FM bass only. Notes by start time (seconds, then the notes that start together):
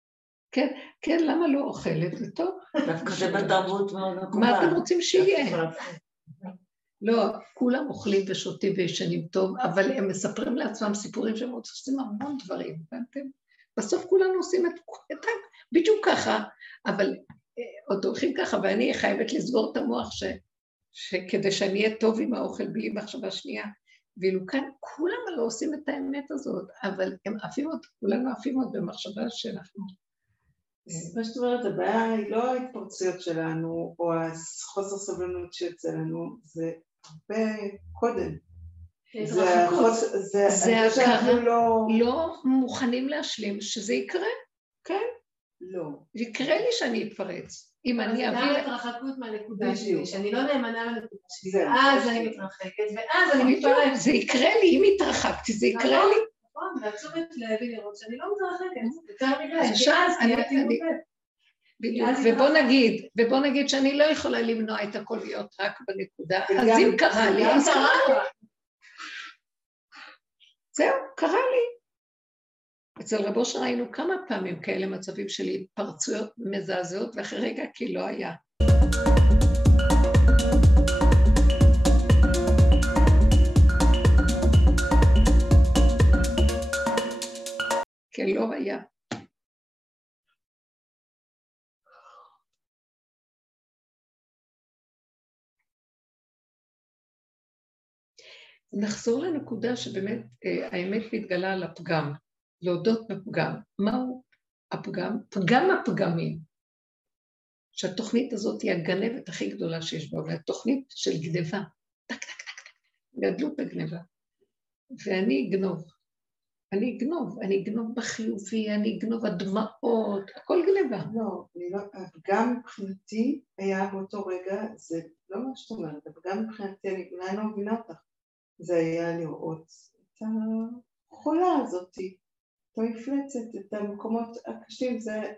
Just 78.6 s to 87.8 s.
78.82 A#1
79.06 A#1
79.30 F1
79.41 A#1
79.66 A#1
79.90 A#1
80.28 G#1
80.52 A#1
80.77 A#1
81.01 A#1
81.25 F1
81.36 A#1
81.61 A#1
81.85 A#1
82.23 A#1
82.47 C#2
82.72 A#1
82.96 A#1
83.21 F1
83.32 A#1
83.56 A#1
83.80 A#1
84.18 A#1
84.43 C#2
84.67 A#1
84.91 A#1
85.16 F1
85.27 A#1
85.51 A#1
85.75 A#1
86.13 A#1
86.38 C#2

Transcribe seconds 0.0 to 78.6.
כן, כן, למה לא אוכלת? זה טוב. דווקא זה בתרבות מאוד מקובל. מה אתם רוצים שיהיה? לא, כולם אוכלים ושותים וישנים טוב, אבל הם מספרים לעצמם סיפורים שהם עושים המון דברים, הבנתם? בסוף כולנו עושים את, את בדיוק ככה, אבל אה, עוד הולכים ככה, ואני חייבת לסגור את המוח ש, שכדי שאני אהיה טוב עם האוכל בלי מחשבה שנייה. ואילו כאן כולם לא עושים את האמת הזאת, אבל הם עפים עוד, כולנו עפים עוד במחשבה שאנחנו מה שאת אומרת, הבעיה היא לא ההתפרצויות שלנו, או החוסר סבלנות שיוצא לנו, זה הרבה קודם. זה הכרה, לא... לא מוכנים להשלים שזה יקרה, כן? לא. יקרה לי שאני אתפרץ. אם אני אביא... אז גם התרחקות מהנקודה שלי, שאני לא נאמנה לנקודה שלי, ואז אני מתרחקת, ואז אני מתפרצת. זה יקרה לי, אם התרחקתי, זה יקרה נכון. לי. נכון, והתשומת לב היא לראות שאני לא מתרחקת, יותר מדי, כי אז קיימתי מובן. בדיוק, ובוא נגיד, ובוא נגיד שאני לא יכולה למנוע את הכל להיות רק בנקודה, אז אם קרה לי, אז קרה לי. זהו, קרה לי. אצל רבו שראינו כמה פעמים כאלה מצבים של התפרצויות מזעזעות, ואחרי רגע כי לא היה,